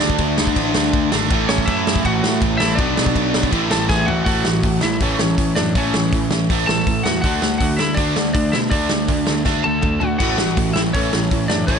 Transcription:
Already playing: distorted electric guitar D3 A3 D4, lead electric guitar D4 D5
0.03 picked electric bass D2
0.10 kick
0.18 picked electric bass D2, kick, crash
0.38 picked electric bass D2, snare
0.47 kick
0.56 picked electric bass A1, kick, crash
0.75 picked electric bass D2, snare
0.93 picked electric bass D2, kick, crash
1.12 picked electric bass G#1, distorted electric guitar D3 A3 D4, snare
1.30 picked electric bass A1, distorted electric guitar A2 E3 A3, kick, crash
1.49 picked electric bass A1, lead electric guitar C#4 C#5, snare
1.58 kick
1.66 picked electric bass F#2, lead electric guitar E4 E5, kick, crash
1.87 snare
1.96 kick
2.05 picked electric bass A1, lead electric guitar F#4 F#5, kick, crash
2.23 picked electric bass A2, snare
2.42 picked electric bass A1, kick, crash
2.58 picked electric bass A1, distorted electric guitar E3 A3, lead electric guitar E4 E5, snare
2.63 distorted electric guitar A2
2.75 picked electric bass B1, distorted electric guitar B2, lead electric guitar D4 D5, kick, crash
2.80 distorted electric guitar F#3 B3
2.97 picked electric bass B1, snare
3.06 kick
3.16 picked electric bass B1, kick, crash
3.34 picked electric bass B1, snare
3.43 kick
3.52 picked electric bass A1, distorted electric guitar A2 E3 A3, kick, crash
3.71 picked electric bass A1, lead electric guitar A4 A5, snare
3.89 picked electric bass A1, lead electric guitar G#4 G#5, kick, snare
4.06 lead electric guitar F#4 F#5, floor tom
4.10 picked electric bass A1
4.24 picked electric bass A1, distorted electric guitar A2 E3 A3, lead electric guitar F#4 F#5, kick, open hi-hat
4.45 picked electric bass A1, distorted electric guitar A2 E3, snare
4.63 picked electric bass A1, distorted electric guitar A2 E3, kick, open hi-hat
4.81 picked electric bass A1, distorted electric guitar A2 E3, lead electric guitar E4 E5, snare
5.00 picked electric bass A1, distorted electric guitar A2 E3 A3, lead electric guitar C#4 C#5, kick, open hi-hat
5.19 picked electric bass A1, distorted electric guitar A2 E3, snare
5.38 picked electric bass A1, distorted electric guitar A2 E3, kick, open hi-hat
5.55 picked electric bass F#2, distorted electric guitar A2 E3, lead electric guitar D4 D5, snare
5.75 picked electric bass A1, distorted electric guitar A2 E3 A3, lead electric guitar C#4 C#5, kick, open hi-hat
5.94 picked electric bass A1, distorted electric guitar A2 E3, snare
6.13 picked electric bass A1, distorted electric guitar A2 E3, kick, open hi-hat
6.31 picked electric bass A1, distorted electric guitar A2 E3, snare
6.50 picked electric bass A1, distorted electric guitar A2 E3 A3, kick, open hi-hat
6.67 picked electric bass A1, distorted electric guitar A2 E3, lead electric guitar A4 A5, snare
6.87 picked electric bass A1, distorted electric guitar A2 E3, kick, open hi-hat
7.03 picked electric bass E2, distorted electric guitar A2 E3, lead electric guitar F#4 F#5, snare
7.22 picked electric bass D2, distorted electric guitar D3, lead electric guitar F#4 F#5, kick, open hi-hat
7.26 distorted electric guitar A3 D4
7.42 picked electric bass D2, distorted electric guitar D3 A3, snare
7.58 picked electric bass D2, distorted electric guitar D3 A3, lead electric guitar F#4 F#5, kick, open hi-hat
7.77 picked electric bass D2, distorted electric guitar D3 A3, lead electric guitar E4 E5, snare
7.95 picked electric bass D2, distorted electric guitar D3, lead electric guitar D4 D5, kick, open hi-hat
7.99 distorted electric guitar A3 D4
8.16 picked electric bass D2, distorted electric guitar D3 A3, snare
8.33 picked electric bass D2, distorted electric guitar D3 A3, lead electric guitar D4 D5, kick, open hi-hat
8.52 picked electric bass B2, distorted electric guitar D3 A3, lead electric guitar E4 E5, snare
8.70 picked electric bass D2, distorted electric guitar D3 A3 D4, lead electric guitar D4 D5, kick, open hi-hat
8.89 picked electric bass D2, distorted electric guitar D3 A3, snare
9.08 picked electric bass D2, distorted electric guitar D3 A3, kick, open hi-hat
9.26 picked electric bass D2, distorted electric guitar D3 A3, snare
9.45 picked electric bass D2, distorted electric guitar D3 A3 D4, kick, snare
9.63 picked electric bass D2, distorted electric guitar D3 A3, lead electric guitar A4 A5, high tom
9.82 picked electric bass D2, distorted electric guitar D3 A3, kick, mid tom
10.00 picked electric bass D2, distorted electric guitar D3 A3, lead electric guitar F#4 F#5, floor tom
10.19 picked electric bass A1, distorted electric guitar A2 E3 A3, lead electric guitar F#4 F#5, kick, crash
10.38 picked electric bass A1, distorted electric guitar A2 E3, snare
10.57 picked electric bass A1, distorted electric guitar A2 E3, kick, open hi-hat
10.73 picked electric bass A1, distorted electric guitar A2 E3, lead electric guitar E4 E5, snare
10.93 picked electric bass A1, distorted electric guitar A2 E3 A3, lead electric guitar C#4 C#5, kick, open hi-hat
11.13 picked electric bass A1, distorted electric guitar A2 E3, snare
11.31 picked electric bass A1, distorted electric guitar A2 E3, kick, open hi-hat
11.48 picked electric bass F#2, distorted electric guitar A2 E3, lead electric guitar D4 D5, snare
11.67 picked electric bass A1, distorted electric guitar A2 E3 A3, lead electric guitar C#4 C#5, kick, open hi-hat

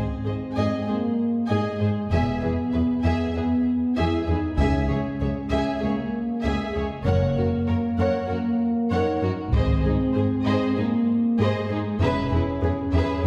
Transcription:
Already playing: french horn section C4
0.24 cello section G#2, viola section G#4, violin section C5 D#5
0.55 cello section G#2, viola section G#4, violin section D#5 G#5
0.87 cello section G#2, french horn section A#3, viola section G#4, violin section G#4 C5
1.48 cello section G#2, french horn section G#3, viola section G#4, violin section D#5 G#5
1.80 cello section G#2, viola section G#4, violin section G#4 C5
2.11 double bass section E1, cello section E2, french horn section B3, viola section G#4, violin section E5 G#5
2.41 cello section E2, viola section G#4, violin section G#4 B4
2.72 cello section E2, viola section G#4, violin section B4 E5
3.03 cello section E2, viola section G#4, violin section E5 G#5
3.34 cello section E2, french horn section B3, viola section G#4, violin section G#4 B4
3.96 cello section E2, french horn section E4, viola section G#4, violin section E5 G#5
4.27 cello section E2, french horn section D#4, violin section G#4 B4, viola section G#4
4.57 double bass section C#2, cello section C#2, french horn section C#4, viola section G#4, violin section E5 G#5, taiko
4.88 cello section C#2, violin section G#4 C#5, viola section G#4
5.20 cello section C#2, viola section G#4, violin section C#5 E5
5.50 cello section C#2, viola section G#4, violin section E5 G#5
5.81 cello section C#2, french horn section A#3, viola section G#4, violin section G#4 C#5
6.41 cello section C#2, french horn section G#3, viola section G#4, violin section E5 G#5
6.73 cello section C#2, viola section G#4, violin section G#4 C#5
7.04 double bass section F#1, cello section F#2, french horn section A#3, viola section A#4, violin section C#5 F#5
7.37 cello section F#2, violin section F#4 A#4, viola section A#4
7.67 cello section F#2, violin section A#4 C#5, viola section A#4
7.98 cello section F#2, viola section A#4, violin section C#5 F#5
8.28 cello section F#2, french horn section A#3, violin section F#4 A#4, viola section A#4
8.90 cello section F#2, french horn section D#4, viola section A#4, violin section C#5 F#5
9.22 cello section F#2, violin section F#4 A#4, viola section A#4
9.52 double bass section G#1, cello section G#2, french horn section C4, viola section G#4, violin section C5 D#5, taiko
9.82 cello section G#2, violin section G#4, viola section G#4
9.87 violin section D#4
10.12 cello section G#2, viola section G#4, violin section C5
10.18 violin section G#4
10.44 cello section G#2, viola section G#4, violin section C5 D#5
10.75 cello section G#2, french horn section A#3, violin section D#4 G#4, viola section G#4
11.38 cello section G#2, french horn section G#3, viola section G#4, violin section C5 D#5
11.69 cello section G#2, violin section D#4 G#4, viola section G#4
11.99 double bass section E1, cello section E2, french horn section C#4, viola section G#4, violin section B4 E5
12.30 cello section E2, violin section G#4, viola section G#4
12.34 violin section E4
12.61 cello section E2, viola section G#4, violin section G#4 B4
12.92 cello section E2, viola section G#4, violin section B4 E5
13.23 violin section E4 G#4

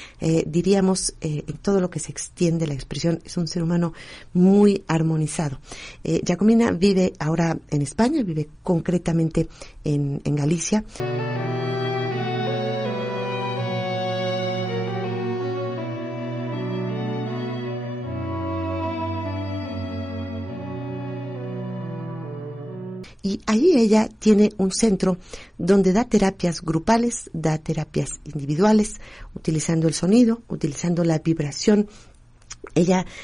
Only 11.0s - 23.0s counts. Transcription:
Already playing: cello B2, viola D3, violin F#4 D5
11.19 violin A4
11.35 viola E3, violin G4 E5
12.11 viola A3, violin F#4 F#5
12.47 violin C#5
12.84 viola G3, violin B4 E5
13.21 violin G5
13.57 cello A#2, viola F#3, violin C#5 F#5
14.68 violin A#4
14.87 violin G4
15.04 viola A#3, violin F#4 A#4
15.40 viola C#4, violin C#5
15.77 cello B2, viola B3, violin E4 D5
16.52 viola F#3, violin D4 E5
16.89 viola A3, violin F#5
17.26 viola B3, violin F#4 E5
17.65 violin D5
18.05 cello F#2, viola C#4, violin E4 C#5
18.82 cello G2, viola B3, violin E5
19.25 violin D4
19.64 cello F#2, viola A#3, violin C#4
20.48 cello B2, viola F#3, violin C#4 D5
21.37 viola F#3, violin B3
21.80 viola E3
22.23 viola D3
22.67 viola F#3

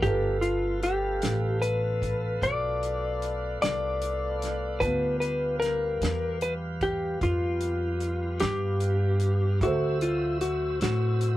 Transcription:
0.01 upright bass G1, upright piano F4 A4 B4, electric slide guitar G4, kick, closed hi-hat
0.06 tonewheel organ A3 B3 F4
0.41 electric slide guitar F4, closed hi-hat
0.83 electric slide guitar G4, closed hi-hat
1.22 upright bass A1, snare, closed hi-hat
1.62 electric slide guitar B4, closed hi-hat
2.02 kick, closed hi-hat
2.42 upright bass B1, electric slide guitar D5, kick, closed hi-hat
2.83 closed hi-hat
3.22 closed hi-hat
3.62 upright bass C2, electric slide guitar D5, snare, closed hi-hat
4.02 closed hi-hat
4.42 snare, closed hi-hat
4.80 upright bass D2, tonewheel organ B3, upright piano B3 F4 A5, electric slide guitar B4, kick, closed hi-hat
4.85 tonewheel organ G3 F4
5.20 electric slide guitar B4, closed hi-hat
5.60 electric slide guitar A#4, snare, closed hi-hat
6.01 upright bass E2, snare, closed hi-hat
6.41 electric slide guitar B4, closed hi-hat
6.81 electric slide guitar G4, kick, closed hi-hat
7.21 upright bass F2, electric slide guitar F4, kick, closed hi-hat
7.61 closed hi-hat
8.00 closed hi-hat
8.40 upright bass G2, electric slide guitar G4, snare, closed hi-hat
8.80 closed hi-hat
9.20 closed hi-hat
9.61 upright bass D2, electric slide guitar F#4, upright piano A4 C5 E5, tonewheel organ E5, kick, closed hi-hat
9.66 tonewheel organ F#3 C4
10.01 electric slide guitar F4, closed hi-hat
10.41 electric slide guitar F#4, closed hi-hat
10.81 upright bass A2, electric slide guitar F#4, snare, closed hi-hat
11.21 closed hi-hat

